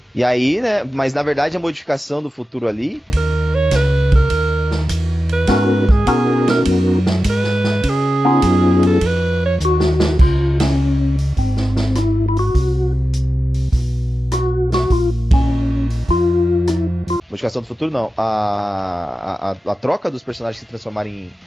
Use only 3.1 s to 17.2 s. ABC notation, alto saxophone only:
X:1
M:4/4
L:1/8
Q:"Swing" 1/4=102
K:C#mix
V:1 name="Alto saxophone"
A c B A3 z B- | B G2 A z2 B2 | G3 =A B c z2 | [K:Db] z8 |
z8 | z8 |]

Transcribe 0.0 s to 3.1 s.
E aí, né? Mas na verdade a modificação do futuro ali.